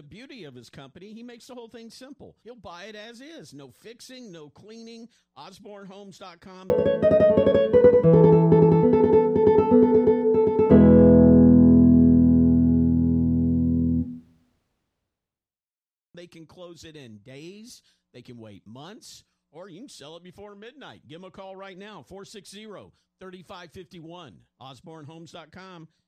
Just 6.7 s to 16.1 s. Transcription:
Already playing: A3
6.78 C#5
6.86 C#5
7.02 D#5
7.11 D#5
7.20 D#5
7.29 A3
7.37 C#5
7.46 C#5
7.54 C#5
7.73 B4
7.84 B4
7.93 B4
8.03 E3
8.13 A4
8.24 A4
8.32 A4
8.52 A4
8.62 A4
8.72 A4
8.82 B3
8.93 A4
9.04 A4
9.13 A4
9.36 A4
9.47 A4
9.58 A4
9.71 B3
9.82 A4
9.94 A4
10.07 A4
10.34 A4
10.47 A4
10.59 A4
10.69 E2 B2 G#3 B3 E4

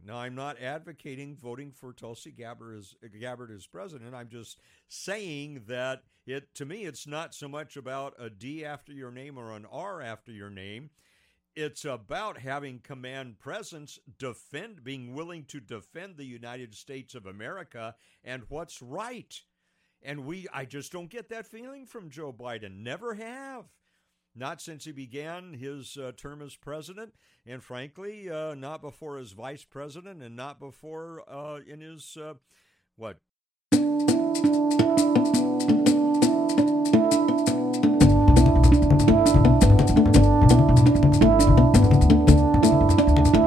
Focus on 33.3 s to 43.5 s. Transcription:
33.72 B3 D4, maracas
34.00 maracas
34.08 B3 E4, maracas
34.35 maracas
34.44 D4, maracas
34.53 maracas
34.71 maracas
34.79 E4, muted nylon-string guitar stroke
34.97 D4, maracas
35.15 B3
35.25 maracas
35.34 B3, maracas
35.60 maracas
35.68 A3 D4
35.86 B3 D4, maracas
36.14 maracas
36.22 B3 E4, maracas
36.49 maracas
36.58 D4, maracas
36.67 maracas
36.85 maracas
36.93 A3 E4
37.11 D4, maracas
37.28 B3
37.38 maracas
37.47 B3, maracas
37.74 maracas
37.83 A3 D4
38.00 G1 B3 D4, high conga, maracas
38.09 maracas
38.28 B1, low conga
38.36 B3 E4, low conga, maracas
38.46 high conga, low conga
38.55 B1
38.64 low conga, maracas
38.72 D4, maracas
38.82 G1, low conga, maracas
38.90 high conga, low conga
38.99 low conga, maracas
39.08 G1 A3 E4
39.26 D4, maracas
39.34 B1, high conga, low conga
39.45 B3
39.61 G1 B3, maracas
39.70 low conga
39.79 high conga, maracas
39.87 D2, maracas
39.96 A3 D4
40.06 low conga
40.14 G1 B3 D4, high conga, maracas
40.23 maracas
40.42 B1, low conga
40.49 B3 E4, low conga, maracas
40.59 high conga, low conga
40.69 B1
40.77 low conga, maracas
40.86 D4, maracas
40.95 G1, low conga, maracas
41.03 high conga, low conga
41.12 low conga, maracas
41.21 G1 A3 E4, low conga
41.39 D4, maracas
41.47 B1, high conga, low conga
41.57 B3
41.74 G1 B3, maracas
41.83 low conga, maracas
41.91 high conga, maracas
42.01 D2, maracas
42.10 A3 D4
42.27 D2 A3 D4, high conga, maracas
42.37 maracas
42.54 F#2, low conga
42.63 A3 E4, low conga, maracas
42.72 high conga, low conga
42.81 F#2
42.89 low conga, maracas
42.98 D4, maracas
43.07 D2, low conga, maracas
43.17 high conga, low conga
43.25 low conga, maracas
43.34 D2 A3 E4, low conga

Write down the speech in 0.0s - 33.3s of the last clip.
Now, I'm not advocating voting for Tulsi Gabbard as, Gabbard as president. I'm just saying that it to me, it's not so much about a D after your name or an R after your name. It's about having command presence, defend, being willing to defend the United States of America and what's right. And we, I just don't get that feeling from Joe Biden. Never have not since he began his uh, term as president, and frankly, uh, not before as vice president, and not before uh, in his, uh, what,